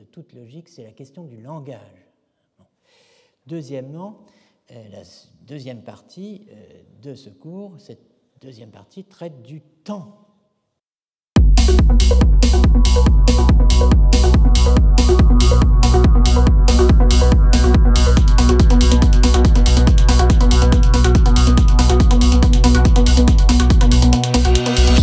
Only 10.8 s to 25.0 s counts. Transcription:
11.36 B2 B3, kick
11.57 B1 B3, open hi-hat
11.68 B1 F#4
11.79 kick
11.89 B3
12.00 B1, open hi-hat
12.11 B1 B4
12.21 B3, kick
12.43 B1 B3, open hi-hat
12.53 B1 F#4
12.64 kick
12.75 B3
12.85 B1, open hi-hat
12.96 B1 B4
13.06 B3, kick
13.28 B1 B3, open hi-hat
13.38 B1 F#4
13.49 kick
13.60 B3
13.70 B1, open hi-hat
13.81 B1 B4
13.91 B3, kick
14.13 B1 B3, open hi-hat
14.24 B1 F#4
14.34 kick
14.45 B3
14.55 B1, open hi-hat
14.66 B1 B4
14.77 B3, kick
14.98 B1 B3, open hi-hat
15.09 B1 F#4
15.19 kick
15.30 B3
15.40 B1, open hi-hat
15.51 B1 B4
15.62 B3, kick
15.83 B1 B3, open hi-hat
15.94 B1 F#4
16.04 kick
16.15 B3
16.26 B1, open hi-hat
16.36 B1 B4
16.47 B3, kick
16.68 B1 B3, open hi-hat
16.79 B1 F#4
16.89 kick
17.00 B3
17.11 B1, open hi-hat
17.21 B1 B4
17.32 B3, kick
17.53 B1 B3, open hi-hat
17.64 B1 F#4
17.74 kick
17.85 B3
17.96 B1, open hi-hat
18.06 B1 B4
18.17 B3, kick, closed hi-hat
18.28 closed hi-hat
18.38 B1 B3, open hi-hat
18.49 B1 F#4, closed hi-hat
18.60 kick, closed hi-hat
18.70 B3, closed hi-hat
18.81 B1, open hi-hat
18.92 B1 B3, closed hi-hat
19.02 B3, kick, closed hi-hat
19.13 closed hi-hat
19.23 B1 B3, open hi-hat
19.34 B1 F#4, closed hi-hat
19.45 kick, closed hi-hat
19.55 B3, closed hi-hat
19.66 B1, open hi-hat
19.77 B1 B3, closed hi-hat
19.87 B3, kick, closed hi-hat
19.98 closed hi-hat
20.08 B1 B3, open hi-hat
20.19 B1 F#4, closed hi-hat
20.30 kick, closed hi-hat
20.41 B3, closed hi-hat
20.51 B1, open hi-hat
20.62 B1 B3, closed hi-hat
20.72 B3, kick, closed hi-hat
20.83 closed hi-hat
20.94 B1 B3, open hi-hat
21.04 B1 F#4, closed hi-hat
21.15 kick, closed hi-hat
21.26 B3, closed hi-hat
21.36 B1, open hi-hat
21.47 B1 B3, closed hi-hat
21.57 B3, kick, closed hi-hat
21.68 closed hi-hat
21.79 B1 B3, open hi-hat
21.90 B1 F#4, closed hi-hat
22.00 kick, closed hi-hat
22.11 B3, closed hi-hat
22.21 B1, open hi-hat
22.32 B1 B3, closed hi-hat
22.43 B3, kick, closed hi-hat
22.53 closed hi-hat
22.64 B1 B3, open hi-hat
22.75 B1 F#4, closed hi-hat
22.85 kick, closed hi-hat
22.96 B3, closed hi-hat
23.06 B1, open hi-hat
23.17 B1 B3, closed hi-hat
23.28 B3, kick, closed hi-hat
23.38 closed hi-hat
23.49 B1 B3, open hi-hat
23.60 B1 F#4, closed hi-hat
23.70 kick, closed hi-hat
23.81 B3, closed hi-hat
23.92 B1, open hi-hat
24.02 B1 B3, closed hi-hat
24.13 B3, closed hi-hat, reverse cymbal
24.24 closed hi-hat
24.34 B1 B3, open hi-hat
24.45 B1 F#4, closed hi-hat
24.55 closed hi-hat
24.66 B3, closed hi-hat
24.77 B1, open hi-hat
24.87 B1 B3, closed hi-hat
24.98 B3, kick, closed hi-hat, tambourine

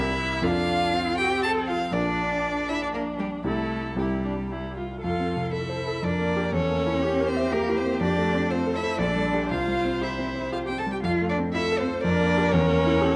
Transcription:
Already playing: C2 C4 E4 G4 A#4 E5
0.42 F2 C4 D4 F4 A4 F5
0.94 C4
1.18 G4 G5
1.43 A4 A5
1.67 F4 F5
1.92 A#1 D4 F4 A#4 D5
2.69 E4 E5
2.82 D4 D5
2.93 A#3 A#4
3.18 G3 G4
3.44 C2 A3 C4 E4 G4 A4
3.96 C2 G3 C4 E4 G4
4.25 D4
4.51 E4
4.77 F4
5.02 F2 F4 A4 F5
5.20 C4
5.37 C3
5.52 E4 A4 E5
5.69 C5
5.87 A4
6.03 F2 D4 A#4 D5
6.20 A#3
6.36 D4 G4
6.53 E2 C#4 A4 C#5
6.70 A#3
6.87 E4
7.03 G4
7.20 A#4
7.28 C4 C5
7.37 E5
7.52 A#3 G4 A#4
7.69 E4
7.76 C4 C5
7.85 A#3
8.01 F2 D4 D5
8.17 A3
8.34 C4
8.50 C4 F4 A4 C5
8.67 A4
8.76 E4 E5
8.83 C5
8.98 A#1 D4 D5
9.16 G3
9.33 D4 G4
9.50 C2 F4 C5 F5
9.68 G3
9.85 C4
10.01 E4 G4 E5
10.19 C4
10.36 C5
10.52 F4 G4 F5
10.65 C4 G4 G5
10.78 A4 A5
10.86 G3
10.92 G4 G5
11.03 F2 F4 F5
11.21 A3
11.29 D4 D5
11.38 C4
11.53 E4 F4 A4 E5
11.72 A4
11.79 C4 C5
11.88 C5
12.03 F2 D4 A#4 D5
12.21 A#3
12.37 D4 G4
12.52 E2 C#4 C#5
12.69 A#3
12.86 E4
13.01 G4 A4

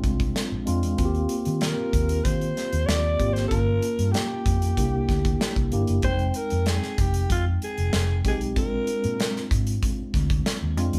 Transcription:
Already playing: G#3 C4 D4 F4
0.04 C2, kick, closed hi-hat
0.20 kick, closed hi-hat
0.36 snare, closed hi-hat
0.52 A#1
0.66 F2 G#3 C4 D4 F4, closed hi-hat
0.83 E2, closed hi-hat
0.97 D#2 A#3 C4 F4 F#4, kick, closed hi-hat
1.05 G4
1.15 closed hi-hat
1.29 closed hi-hat
1.45 D#3, closed hi-hat
1.61 A#4, snare, closed hi-hat
1.93 D#2, kick, closed hi-hat
2.09 closed hi-hat
2.24 D#3 C5, kick, closed hi-hat
2.41 closed hi-hat
2.57 snare, closed hi-hat
2.73 D#2, closed hi-hat
2.86 D#2 D5, snare, closed hi-hat
3.19 G#1 A#3 C4 F4 G4, kick, closed hi-hat
3.33 C5, snare, closed hi-hat
3.48 G1 A#3 C#4 F4 A#4 A5, kick, closed hi-hat
3.82 closed hi-hat
3.99 G2, closed hi-hat
4.12 G4, snare, closed hi-hat
4.46 F2, kick, closed hi-hat
4.62 closed hi-hat
4.77 C2 A#3 D4 E4 G4, kick, closed hi-hat
5.09 D2, kick, snare, closed hi-hat
5.25 kick, closed hi-hat
5.41 snare, closed hi-hat
5.56 C2, kick, closed hi-hat
5.72 G1 A#3 D4 E4 G4, closed hi-hat
5.87 F#1, closed hi-hat
6.02 G#3 C4 D#4 C5 G5, kick, closed hi-hat
6.19 closed hi-hat
6.29 C5
6.34 A#4, closed hi-hat
6.50 F2, closed hi-hat
6.66 G#4, snare, closed hi-hat
6.83 snare
6.98 F1 G4, kick, closed hi-hat
7.14 closed hi-hat
7.30 F2 F4, kick, closed hi-hat
7.62 G#4, closed hi-hat
7.78 F1, closed hi-hat
7.93 F1, snare, closed hi-hat
8.25 B1 G#3 C4 D#4 G4 G#4, kick, closed hi-hat
8.41 closed hi-hat
8.56 A#1 G#3 C4 D4 F4 A#4, kick, closed hi-hat
8.87 closed hi-hat
9.04 A#2, closed hi-hat
9.20 snare, closed hi-hat
9.36 snare
9.51 G#2, kick, closed hi-hat
9.67 closed hi-hat
9.83 kick, closed hi-hat
10.14 D2, kick, snare, closed hi-hat
10.30 kick, closed hi-hat
10.46 snare, closed hi-hat
10.62 D#2
10.77 F2 G#3 C4 D4 F4, closed hi-hat
10.93 E2, closed hi-hat

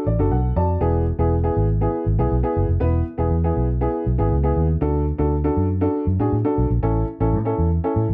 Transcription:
0.06 A1 D5
0.19 F#1 D4 F#4 A4
0.31 B1 A4 F#5
0.56 F2 F#4 D5 A5
0.81 E1 B3 E4 G#4
1.19 E1 B3 E4 G#4
1.44 B3 E4 G#4
1.56 G#1
1.81 B3 E4 G#4
2.06 G#1
2.19 B1 B3 E4 G#4
2.31 B1
2.43 B3 E4 G#4
2.56 F#1
2.69 F1
2.80 E1 B3 E4 B4
3.18 E1 B3 E4 G#4
3.31 E2
3.44 B3 E4 G#4
3.56 B1
3.81 B3 E4 G#4
4.06 B1
4.18 G#1 B3 E4 G#4
4.32 C#2
4.43 B3 E4 G#4
4.56 D#2
4.81 D2 D4 F#4 A4
5.18 D2 D4 F#4 A4
5.44 D4 F#4 A4
5.57 F#2
5.81 D4 F#4 A4
6.07 F#2
6.20 A2 D4 F#4 G#4
6.32 A2
6.45 D4 F#4 A4
6.58 B1
6.70 A#1
6.83 A1 C#4 E4 A4
7.20 A1 C#4 E4 A4
7.33 A2
7.45 C#4 E4 A4
7.58 E2
7.84 C#4 E4 A4
7.96 A2
8.09 A1

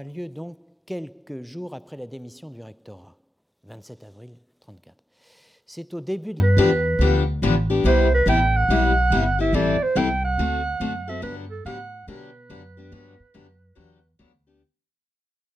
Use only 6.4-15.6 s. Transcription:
Already playing: G2
6.43 B4
6.57 E2 D3 F3 B3 D4 G4
6.99 D2 D3 F3 B3 D4 G4
7.42 A1 D3 F3 B3 D4 G4
7.70 B3 D4 G4
7.84 C2 C3 G3 B3 E4 G4 C5
8.14 B4
8.26 A1 C3 G3 B3 E4 G4 G5
8.56 F#5
8.68 B1 C3 G3 B3 E4 G4
9.10 G1 C3 G3 B3 E4 G4
9.39 B3 E4 G4 E5
9.53 A1 E3 G3 C4 E4 A4 D5
9.80 C5, muted upright bass stroke
9.95 C2 E3 G3 C4 E4 A4 G5
10.24 F#5
10.38 D2 D3 A3 C4 F#4 A4
10.80 F#2 D3 A3 C4 F#4 A4
11.08 C4 F#4 A4 E5
11.22 G2 D3 F#3 B3 D4 G4 B4
11.50 A4
11.65 A2 D3 F#3 B3 D4 G4 F#5
12.07 B2 D3 F#3 B3 D4 G4 B4
12.49 F#2 D3 F#3 B3 D4 G4
12.77 B3 D4 G4
12.92 G2 D3 F#3 B3 D4 G4
13.19 muted upright bass stroke
13.34 F#2 D3 F#3 B3 D4 G4
13.75 E2 D3 F#3 B3 D4 G4
14.19 D2 D3 F#3 B3 D4 G4
14.47 B3 D4 G4

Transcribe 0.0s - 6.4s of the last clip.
a lieu donc quelques jours après la démission du rectorat, 27 avril 34. C'est au début de